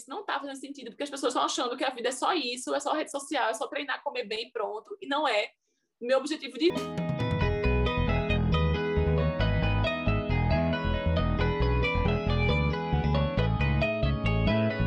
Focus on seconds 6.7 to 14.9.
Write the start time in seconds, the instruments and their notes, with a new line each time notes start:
Already playing: clean electric guitar E2 G#3 B3 D#4
6.75 clean electric guitar G#4 D#5, snare
6.98 clean electric guitar D#4, high tom
7.09 mid tom
7.19 clean electric guitar E2 B4, mid tom
7.31 floor tom
7.41 fingered electric bass E1, clean electric guitar E2 D#4 G#4 B4
7.64 fingered electric bass B1, clean electric guitar B3 B4
7.86 clean electric guitar D#4 B4 D#5
7.97 fingered electric bass E1
8.07 fingered electric bass E1, clean electric guitar G#3 G#4 E5
8.29 fingered electric bass E1, clean electric guitar G#4 D#5
8.52 fingered electric bass D#2, clean electric guitar B4 D#5
8.74 clean electric guitar E2 G#4 B4
8.97 fingered electric bass D#2, clean electric guitar D#4
9.06 fingered electric bass D#2
9.18 clean electric guitar E2 D#4 C#5
9.39 fingered electric bass G#1, clean electric guitar E2 D#4 B4 D#5
9.62 fingered electric bass G#1, clean electric guitar B3 B4
9.84 clean electric guitar D#4 D#5 E5
10.06 fingered electric bass G#1, clean electric guitar G#3 D#5 E5
10.29 fingered electric bass E1, clean electric guitar D#4 G#4
10.51 fingered electric bass E2, clean electric guitar G#4 E5
10.73 clean electric guitar E2 B4 C#5
10.84 fingered electric bass E1
10.94 clean electric guitar D#4
11.06 fingered electric bass E2
11.17 fingered electric bass E1, clean electric guitar E2 D#4 D#5
11.39 fingered electric bass E1, clean electric guitar E2 D4 G#4 B4
11.60 fingered electric bass B1, clean electric guitar C#4 B4
11.83 clean electric guitar D4 B4 D5
11.95 fingered electric bass E1
12.05 fingered electric bass E1, clean electric guitar G#3 G#4 E5
12.26 fingered electric bass E1, clean electric guitar G#4 D5
12.49 fingered electric bass D2, clean electric guitar B4 D5
12.70 clean electric guitar E2 G#4 B4
12.92 fingered electric bass D2, clean electric guitar B3
13.04 fingered electric bass D2, clean electric guitar D4
13.14 clean electric guitar E2 D4 C#5
13.37 fingered electric bass A1, clean electric guitar A2 G#4 B4 D#5
13.59 fingered electric bass C#2, clean electric guitar D#4 B4
13.82 clean electric guitar G#4 D#5 E5
14.03 fingered electric bass C#2, clean electric guitar C#4 D#5 E5
14.24 fingered electric bass A1, clean electric guitar G#4 C#5
14.46 fingered electric bass A2, clean electric guitar B4 E5
14.70 clean electric guitar A2 B4 C#5
14.80 fingered electric bass A1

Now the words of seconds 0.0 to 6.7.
Isso não está fazendo sentido porque as pessoas estão achando que a vida é só isso, é só rede social, é só treinar, comer bem e pronto. E não é. Meu objetivo de